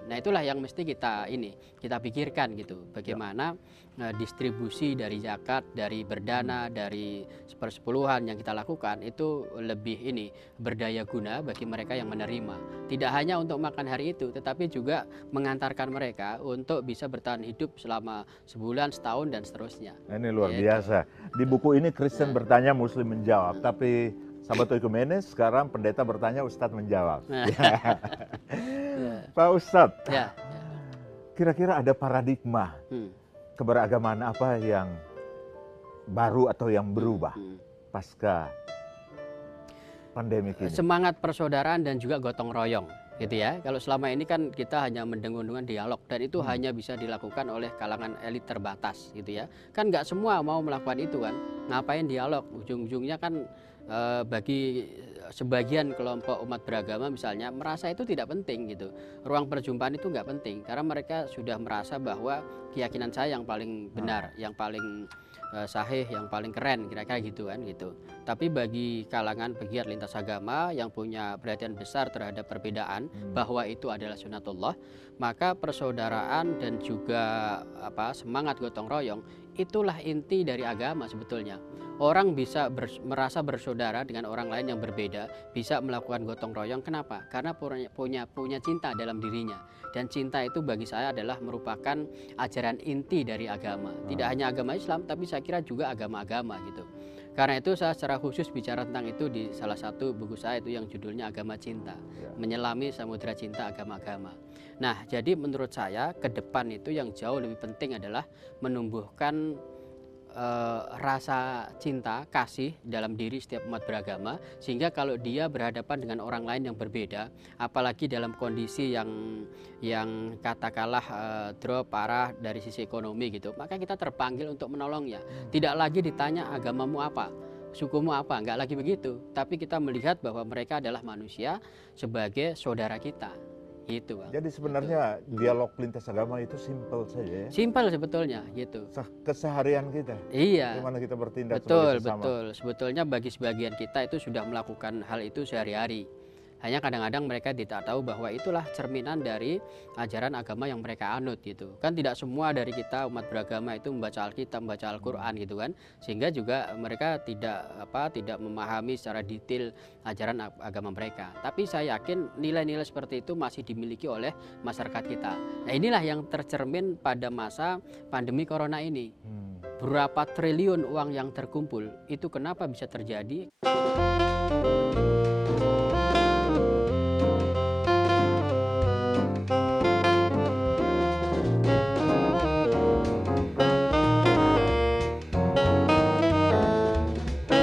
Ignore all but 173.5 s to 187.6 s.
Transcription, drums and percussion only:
173.63 snare
173.74 snare
173.85 snare
173.95 ride
174.27 hi-hat pedal, ride
174.48 ride
174.92 ride
175.24 hi-hat pedal, ride
175.45 snare, ride
175.57 hi-hat pedal, ride
175.79 ride
175.90 ride
176.10 snare, ride
176.23 hi-hat pedal
176.43 ride
176.55 ride
176.87 ride
177.19 hi-hat pedal, ride
177.40 ride
177.84 ride
178.05 snare, ride
178.16 hi-hat pedal
178.37 ride
178.49 ride
178.82 ride
179.14 hi-hat pedal, ride
179.35 ride
179.48 ride
179.68 ride
179.81 ride
180.13 hi-hat pedal, ride
180.34 ride
180.45 ride
180.78 ride
180.99 snare
181.11 hi-hat pedal
181.22 snare
181.32 snare
181.43 snare
181.64 snare, ride
181.96 snare, ride
182.08 hi-hat pedal
182.39 ride
182.72 ride
182.93 kick
183.05 hi-hat pedal, ride
183.25 ride
183.37 ride
183.70 ride
183.91 kick, crash
184.02 hi-hat pedal
184.23 ride
184.35 ride
184.67 ride
185.00 hi-hat pedal, ride
185.21 ride
185.33 ride
185.66 ride
185.87 snare
185.98 hi-hat pedal, ride
186.19 ride
186.30 ride
186.62 ride
186.73 snare
186.84 snare
186.94 ride
187.06 snare
187.15 snare, ride
187.27 hi-hat pedal, ride
187.49 ride

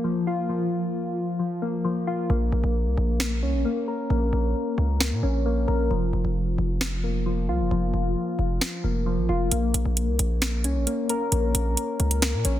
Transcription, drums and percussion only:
3.20 finger snap, snare
5.00 finger snap, snare
6.81 finger snap, snare
8.61 finger snap, snare
9.52 closed hi-hat
9.74 closed hi-hat
9.97 closed hi-hat
10.19 closed hi-hat
10.42 finger snap, snare, closed hi-hat
10.64 closed hi-hat
10.87 closed hi-hat
11.09 closed hi-hat
11.32 closed hi-hat
11.55 closed hi-hat
11.77 closed hi-hat
12.00 closed hi-hat
12.11 closed hi-hat
12.22 finger snap, snare, closed hi-hat
12.45 closed hi-hat

